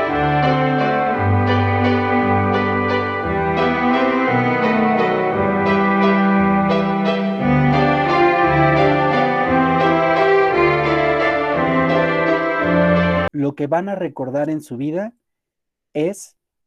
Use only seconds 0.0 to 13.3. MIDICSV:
0, 0, Header, 1, 11, 480
1, 0, Start_track
1, 0, Tempo, 350467
1, 104, Time_signature, 3, 2, 24, 8
1, 5390, Tempo, 345622
1, 14990, Tempo, 353357
1, 18292, End_track
2, 0, Start_track
2, 0, Title_t, "Flute"
2, 0, Program_c, 0, 73
2, 104, Note_on_c, 0, 78, 49
2, 1551, Note_on_c, 0, 79, 55
2, 1572, Note_off_c, 0, 78, 0
2, 4413, Note_off_c, 0, 79, 0
2, 4421, Note_on_c, 0, 79, 55
2, 5853, Note_on_c, 0, 78, 56
2, 5874, Note_off_c, 0, 79, 0
2, 7303, Note_on_c, 0, 79, 63
2, 7324, Note_off_c, 0, 78, 0
2, 9824, Note_off_c, 0, 79, 0
2, 10180, Note_on_c, 0, 79, 69
2, 13001, Note_off_c, 0, 79, 0
2, 13062, Note_on_c, 0, 79, 64
2, 14510, Note_on_c, 0, 77, 65
2, 14530, Note_off_c, 0, 79, 0
2, 15936, Note_off_c, 0, 77, 0
2, 15944, Note_on_c, 0, 76, 64
2, 17382, Note_on_c, 0, 74, 58
2, 17402, Note_off_c, 0, 76, 0
2, 18292, Note_off_c, 0, 74, 0
2, 18292, End_track
3, 0, Start_track
3, 0, Title_t, "Violin section"
3, 0, Program_c, 1, 48
3, 587, Note_on_c, 1, 74, 46
3, 697, Note_off_c, 1, 74, 0
3, 1072, Note_on_c, 1, 74, 42
3, 1181, Note_off_c, 1, 74, 0
3, 2013, Note_on_c, 1, 74, 47
3, 2123, Note_off_c, 1, 74, 0
3, 2521, Note_on_c, 1, 74, 47
3, 2631, Note_off_c, 1, 74, 0
3, 3464, Note_on_c, 1, 74, 45
3, 3574, Note_off_c, 1, 74, 0
3, 3955, Note_on_c, 1, 74, 47
3, 4065, Note_off_c, 1, 74, 0
3, 4893, Note_on_c, 1, 76, 52
3, 5002, Note_off_c, 1, 76, 0
3, 5394, Note_on_c, 1, 76, 52
3, 5505, Note_off_c, 1, 76, 0
3, 6337, Note_on_c, 1, 75, 48
3, 6448, Note_off_c, 1, 75, 0
3, 6838, Note_on_c, 1, 75, 54
3, 6949, Note_off_c, 1, 75, 0
3, 7798, Note_on_c, 1, 76, 59
3, 7909, Note_off_c, 1, 76, 0
3, 8284, Note_on_c, 1, 76, 52
3, 8395, Note_off_c, 1, 76, 0
3, 9227, Note_on_c, 1, 76, 55
3, 9338, Note_off_c, 1, 76, 0
3, 9721, Note_on_c, 1, 76, 57
3, 9832, Note_off_c, 1, 76, 0
3, 10653, Note_on_c, 1, 77, 57
3, 10764, Note_off_c, 1, 77, 0
3, 11157, Note_on_c, 1, 77, 57
3, 11268, Note_off_c, 1, 77, 0
3, 12097, Note_on_c, 1, 77, 59
3, 12208, Note_off_c, 1, 77, 0
3, 12588, Note_on_c, 1, 77, 57
3, 12700, Note_off_c, 1, 77, 0
3, 13536, Note_on_c, 1, 76, 51
3, 13647, Note_off_c, 1, 76, 0
3, 14042, Note_on_c, 1, 76, 55
3, 14153, Note_off_c, 1, 76, 0
3, 14977, Note_on_c, 1, 77, 52
3, 15086, Note_off_c, 1, 77, 0
3, 15467, Note_on_c, 1, 77, 49
3, 15576, Note_off_c, 1, 77, 0
3, 16410, Note_on_c, 1, 76, 53
3, 16519, Note_off_c, 1, 76, 0
3, 16925, Note_on_c, 1, 76, 50
3, 17033, Note_off_c, 1, 76, 0
3, 17860, Note_on_c, 1, 74, 47
3, 17969, Note_off_c, 1, 74, 0
3, 18292, End_track
4, 0, Start_track
4, 0, Title_t, "Oboe"
4, 0, Program_c, 2, 68
4, 111, Note_on_c, 2, 72, 51
4, 1551, Note_on_c, 2, 71, 58
4, 1571, Note_off_c, 2, 72, 0
4, 4421, Note_off_c, 2, 71, 0
4, 4430, Note_on_c, 2, 71, 61
4, 7253, Note_off_c, 2, 71, 0
4, 7315, Note_on_c, 2, 71, 68
4, 9779, Note_off_c, 2, 71, 0
4, 10195, Note_on_c, 2, 74, 70
4, 13008, Note_off_c, 2, 74, 0
4, 13067, Note_on_c, 2, 72, 67
4, 14511, Note_on_c, 2, 74, 64
4, 14531, Note_off_c, 2, 72, 0
4, 15953, Note_on_c, 2, 72, 64
4, 15973, Note_off_c, 2, 74, 0
4, 18292, Note_off_c, 2, 72, 0
4, 18292, End_track
5, 0, Start_track
5, 0, Title_t, "Violin section"
5, 0, Program_c, 3, 48
5, 585, Note_on_c, 3, 72, 44
5, 694, Note_off_c, 3, 72, 0
5, 1087, Note_on_c, 3, 72, 42
5, 1196, Note_off_c, 3, 72, 0
5, 2030, Note_on_c, 3, 71, 46
5, 2140, Note_off_c, 3, 71, 0
5, 2523, Note_on_c, 3, 71, 44
5, 2633, Note_off_c, 3, 71, 0
5, 3473, Note_on_c, 3, 71, 47
5, 3583, Note_off_c, 3, 71, 0
5, 3966, Note_on_c, 3, 71, 46
5, 4075, Note_off_c, 3, 71, 0
5, 4900, Note_on_c, 3, 71, 51
5, 5010, Note_off_c, 3, 71, 0
5, 5396, Note_on_c, 3, 71, 49
5, 5507, Note_off_c, 3, 71, 0
5, 6347, Note_on_c, 3, 71, 55
5, 6458, Note_off_c, 3, 71, 0
5, 6837, Note_on_c, 3, 71, 52
5, 6948, Note_off_c, 3, 71, 0
5, 7778, Note_on_c, 3, 71, 53
5, 7889, Note_off_c, 3, 71, 0
5, 8273, Note_on_c, 3, 71, 58
5, 8384, Note_off_c, 3, 71, 0
5, 9221, Note_on_c, 3, 71, 59
5, 9332, Note_off_c, 3, 71, 0
5, 9720, Note_on_c, 3, 71, 58
5, 9831, Note_off_c, 3, 71, 0
5, 10656, Note_on_c, 3, 74, 51
5, 10767, Note_off_c, 3, 74, 0
5, 11147, Note_on_c, 3, 74, 56
5, 11258, Note_off_c, 3, 74, 0
5, 12098, Note_on_c, 3, 74, 60
5, 12209, Note_off_c, 3, 74, 0
5, 12595, Note_on_c, 3, 74, 57
5, 12707, Note_off_c, 3, 74, 0
5, 13547, Note_on_c, 3, 72, 56
5, 13658, Note_off_c, 3, 72, 0
5, 14037, Note_on_c, 3, 72, 56
5, 14148, Note_off_c, 3, 72, 0
5, 14994, Note_on_c, 3, 74, 52
5, 15102, Note_off_c, 3, 74, 0
5, 15475, Note_on_c, 3, 74, 52
5, 15584, Note_off_c, 3, 74, 0
5, 16415, Note_on_c, 3, 72, 51
5, 16524, Note_off_c, 3, 72, 0
5, 16924, Note_on_c, 3, 72, 46
5, 17033, Note_off_c, 3, 72, 0
5, 17860, Note_on_c, 3, 72, 46
5, 17969, Note_off_c, 3, 72, 0
5, 18292, End_track
6, 0, Start_track
6, 0, Title_t, "Clarinet"
6, 0, Program_c, 4, 71
6, 106, Note_on_c, 4, 69, 53
6, 1554, Note_on_c, 4, 67, 53
6, 1574, Note_off_c, 4, 69, 0
6, 4418, Note_off_c, 4, 67, 0
6, 4426, Note_on_c, 4, 67, 57
6, 5855, Note_on_c, 4, 69, 58
6, 5876, Note_off_c, 4, 67, 0
6, 7304, Note_on_c, 4, 67, 65
6, 7325, Note_off_c, 4, 69, 0
6, 9824, Note_off_c, 4, 67, 0
6, 10187, Note_on_c, 4, 67, 67
6, 13004, Note_off_c, 4, 67, 0
6, 13061, Note_on_c, 4, 67, 63
6, 14517, Note_on_c, 4, 69, 64
6, 14538, Note_off_c, 4, 67, 0
6, 15937, Note_off_c, 4, 69, 0
6, 15946, Note_on_c, 4, 67, 63
6, 17380, Note_on_c, 4, 69, 57
6, 17401, Note_off_c, 4, 67, 0
6, 18292, Note_off_c, 4, 69, 0
6, 18292, End_track
7, 0, Start_track
7, 0, Title_t, "Viola section"
7, 0, Program_c, 5, 48
7, 595, Note_on_c, 5, 66, 41
7, 704, Note_off_c, 5, 66, 0
7, 1083, Note_on_c, 5, 66, 44
7, 1193, Note_off_c, 5, 66, 0
7, 2033, Note_on_c, 5, 67, 46
7, 2143, Note_off_c, 5, 67, 0
7, 2528, Note_on_c, 5, 67, 46
7, 2638, Note_off_c, 5, 67, 0
7, 3475, Note_on_c, 5, 67, 46
7, 3585, Note_off_c, 5, 67, 0
7, 3971, Note_on_c, 5, 67, 44
7, 4080, Note_off_c, 5, 67, 0
7, 4898, Note_on_c, 5, 67, 48
7, 5007, Note_off_c, 5, 67, 0
7, 5395, Note_on_c, 5, 67, 46
7, 5506, Note_off_c, 5, 67, 0
7, 6347, Note_on_c, 5, 69, 50
7, 6458, Note_off_c, 5, 69, 0
7, 6842, Note_on_c, 5, 69, 49
7, 6953, Note_off_c, 5, 69, 0
7, 7794, Note_on_c, 5, 67, 52
7, 7905, Note_off_c, 5, 67, 0
7, 8291, Note_on_c, 5, 67, 50
7, 8402, Note_off_c, 5, 67, 0
7, 9233, Note_on_c, 5, 67, 53
7, 9344, Note_off_c, 5, 67, 0
7, 9736, Note_on_c, 5, 67, 52
7, 9847, Note_off_c, 5, 67, 0
7, 10657, Note_on_c, 5, 67, 53
7, 10768, Note_off_c, 5, 67, 0
7, 11159, Note_on_c, 5, 67, 54
7, 11271, Note_off_c, 5, 67, 0
7, 12098, Note_on_c, 5, 67, 58
7, 12209, Note_off_c, 5, 67, 0
7, 12589, Note_on_c, 5, 67, 52
7, 12700, Note_off_c, 5, 67, 0
7, 13551, Note_on_c, 5, 67, 58
7, 13662, Note_off_c, 5, 67, 0
7, 14055, Note_on_c, 5, 67, 53
7, 14166, Note_off_c, 5, 67, 0
7, 14993, Note_on_c, 5, 69, 56
7, 15102, Note_off_c, 5, 69, 0
7, 15478, Note_on_c, 5, 69, 51
7, 15587, Note_off_c, 5, 69, 0
7, 16426, Note_on_c, 5, 67, 49
7, 16535, Note_off_c, 5, 67, 0
7, 16923, Note_on_c, 5, 67, 48
7, 17032, Note_off_c, 5, 67, 0
7, 17860, Note_on_c, 5, 69, 47
7, 17969, Note_off_c, 5, 69, 0
7, 18292, End_track
8, 0, Start_track
8, 0, Title_t, "Cello section"
8, 0, Program_c, 6, 48
8, 113, Note_on_c, 6, 62, 76
8, 579, Note_on_c, 6, 60, 68
8, 586, Note_off_c, 6, 62, 0
8, 1077, Note_off_c, 6, 60, 0
8, 1083, Note_on_c, 6, 57, 63
8, 1542, Note_off_c, 6, 57, 0
8, 1548, Note_on_c, 6, 59, 69
8, 4197, Note_off_c, 6, 59, 0
8, 4422, Note_on_c, 6, 55, 77
8, 4862, Note_off_c, 6, 55, 0
8, 4898, Note_on_c, 6, 59, 85
8, 5389, Note_on_c, 6, 60, 83
8, 5391, Note_off_c, 6, 59, 0
8, 5860, Note_off_c, 6, 60, 0
8, 5860, Note_on_c, 6, 59, 89
8, 6338, Note_off_c, 6, 59, 0
8, 6338, Note_on_c, 6, 57, 87
8, 6837, Note_off_c, 6, 57, 0
8, 6842, Note_on_c, 6, 54, 76
8, 7309, Note_off_c, 6, 54, 0
8, 7310, Note_on_c, 6, 55, 83
8, 9912, Note_off_c, 6, 55, 0
8, 10185, Note_on_c, 6, 59, 88
8, 10625, Note_off_c, 6, 59, 0
8, 10656, Note_on_c, 6, 62, 96
8, 11152, Note_on_c, 6, 65, 92
8, 11153, Note_off_c, 6, 62, 0
8, 11621, Note_off_c, 6, 65, 0
8, 11621, Note_on_c, 6, 64, 94
8, 12085, Note_off_c, 6, 64, 0
8, 12094, Note_on_c, 6, 62, 94
8, 12593, Note_off_c, 6, 62, 0
8, 12594, Note_on_c, 6, 59, 84
8, 13062, Note_off_c, 6, 59, 0
8, 13069, Note_on_c, 6, 60, 84
8, 13547, Note_off_c, 6, 60, 0
8, 13547, Note_on_c, 6, 64, 91
8, 14048, Note_off_c, 6, 64, 0
8, 14051, Note_on_c, 6, 67, 92
8, 14520, Note_off_c, 6, 67, 0
8, 14523, Note_on_c, 6, 65, 93
8, 14986, Note_off_c, 6, 65, 0
8, 14995, Note_on_c, 6, 64, 86
8, 15472, Note_off_c, 6, 64, 0
8, 15483, Note_on_c, 6, 62, 80
8, 15943, Note_on_c, 6, 60, 85
8, 15947, Note_off_c, 6, 62, 0
8, 16419, Note_off_c, 6, 60, 0
8, 16420, Note_on_c, 6, 62, 87
8, 16905, Note_off_c, 6, 62, 0
8, 16914, Note_on_c, 6, 64, 75
8, 17373, Note_off_c, 6, 64, 0
8, 17380, Note_on_c, 6, 62, 83
8, 18105, Note_off_c, 6, 62, 0
8, 18107, Note_on_c, 6, 60, 74
8, 18292, Note_off_c, 6, 60, 0
8, 18292, End_track
9, 0, Start_track
9, 0, Title_t, "French horn section"
9, 0, Program_c, 7, 60
9, 101, Note_on_c, 7, 62, 59
9, 571, Note_off_c, 7, 62, 0
9, 592, Note_on_c, 7, 60, 61
9, 1075, Note_off_c, 7, 60, 0
9, 1089, Note_on_c, 7, 57, 54
9, 1545, Note_off_c, 7, 57, 0
9, 1547, Note_on_c, 7, 59, 69
9, 4144, Note_off_c, 7, 59, 0
9, 4438, Note_on_c, 7, 55, 62
9, 4870, Note_off_c, 7, 55, 0
9, 4889, Note_on_c, 7, 59, 73
9, 5377, Note_off_c, 7, 59, 0
9, 5386, Note_on_c, 7, 60, 77
9, 5848, Note_on_c, 7, 59, 77
9, 5859, Note_off_c, 7, 60, 0
9, 6322, Note_off_c, 7, 59, 0
9, 6331, Note_on_c, 7, 57, 80
9, 6833, Note_on_c, 7, 54, 74
9, 6834, Note_off_c, 7, 57, 0
9, 7305, Note_off_c, 7, 54, 0
9, 7310, Note_on_c, 7, 55, 79
9, 9965, Note_off_c, 7, 55, 0
9, 10183, Note_on_c, 7, 59, 79
9, 10624, Note_off_c, 7, 59, 0
9, 10658, Note_on_c, 7, 62, 75
9, 11149, Note_on_c, 7, 65, 81
9, 11155, Note_off_c, 7, 62, 0
9, 11613, Note_on_c, 7, 64, 87
9, 11619, Note_off_c, 7, 65, 0
9, 12090, Note_off_c, 7, 64, 0
9, 12100, Note_on_c, 7, 62, 74
9, 12585, Note_on_c, 7, 59, 72
9, 12596, Note_off_c, 7, 62, 0
9, 13058, Note_off_c, 7, 59, 0
9, 13063, Note_on_c, 7, 60, 77
9, 13535, Note_off_c, 7, 60, 0
9, 13542, Note_on_c, 7, 64, 77
9, 14046, Note_off_c, 7, 64, 0
9, 14057, Note_on_c, 7, 67, 83
9, 14514, Note_off_c, 7, 67, 0
9, 14531, Note_on_c, 7, 65, 82
9, 14998, Note_on_c, 7, 64, 73
9, 14999, Note_off_c, 7, 65, 0
9, 15467, Note_on_c, 7, 62, 72
9, 15473, Note_off_c, 7, 64, 0
9, 15930, Note_off_c, 7, 62, 0
9, 15931, Note_on_c, 7, 60, 78
9, 16413, Note_off_c, 7, 60, 0
9, 16413, Note_on_c, 7, 62, 76
9, 16903, Note_on_c, 7, 64, 69
9, 16911, Note_off_c, 7, 62, 0
9, 17358, Note_on_c, 7, 62, 74
9, 17367, Note_off_c, 7, 64, 0
9, 17885, Note_off_c, 7, 62, 0
9, 18106, Note_on_c, 7, 60, 63
9, 18292, Note_off_c, 7, 60, 0
9, 18292, End_track
10, 0, Start_track
10, 0, Title_t, "Bassoon"
10, 0, Program_c, 8, 70
10, 0, Note_on_c, 8, 50, 52
10, 1494, Note_off_c, 8, 50, 0
10, 1550, Note_on_c, 8, 50, 51
10, 4371, Note_off_c, 8, 50, 0
10, 4417, Note_on_c, 8, 52, 57
10, 5858, Note_on_c, 8, 51, 57
10, 5879, Note_off_c, 8, 52, 0
10, 7294, Note_off_c, 8, 51, 0
10, 7303, Note_on_c, 8, 52, 62
10, 9773, Note_off_c, 8, 52, 0
10, 10185, Note_on_c, 8, 53, 71
10, 13003, Note_off_c, 8, 53, 0
10, 13061, Note_on_c, 8, 52, 67
10, 14516, Note_on_c, 8, 50, 62
10, 14537, Note_off_c, 8, 52, 0
10, 15937, Note_off_c, 8, 50, 0
10, 15945, Note_on_c, 8, 52, 62
10, 17375, Note_on_c, 8, 53, 55
10, 17395, Note_off_c, 8, 52, 0
10, 18292, Note_off_c, 8, 53, 0
10, 18292, End_track
11, 0, Start_track
11, 0, Title_t, "Double bass section"
11, 0, Program_c, 10, 48
11, 104, Note_on_c, 10, 38, 59
11, 499, Note_off_c, 10, 38, 0
11, 1553, Note_on_c, 10, 43, 62
11, 1947, Note_off_c, 10, 43, 0
11, 2993, Note_on_c, 10, 43, 63
11, 3387, Note_off_c, 10, 43, 0
11, 4421, Note_on_c, 10, 40, 67
11, 4812, Note_off_c, 10, 40, 0
11, 5856, Note_on_c, 10, 35, 70
11, 6252, Note_off_c, 10, 35, 0
11, 7314, Note_on_c, 10, 40, 78
11, 7705, Note_off_c, 10, 40, 0
11, 8753, Note_on_c, 10, 40, 75
11, 9145, Note_off_c, 10, 40, 0
11, 10186, Note_on_c, 10, 38, 70
11, 10576, Note_off_c, 10, 38, 0
11, 11621, Note_on_c, 10, 38, 74
11, 12012, Note_off_c, 10, 38, 0
11, 13057, Note_on_c, 10, 40, 75
11, 13457, Note_off_c, 10, 40, 0
11, 14513, Note_on_c, 10, 38, 72
11, 14907, Note_off_c, 10, 38, 0
11, 15942, Note_on_c, 10, 40, 68
11, 16336, Note_off_c, 10, 40, 0
11, 17379, Note_on_c, 10, 41, 65
11, 17771, Note_off_c, 10, 41, 0
11, 18292, End_track
0, 0, End_of_file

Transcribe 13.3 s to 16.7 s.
Lo que van a recordar en su vida es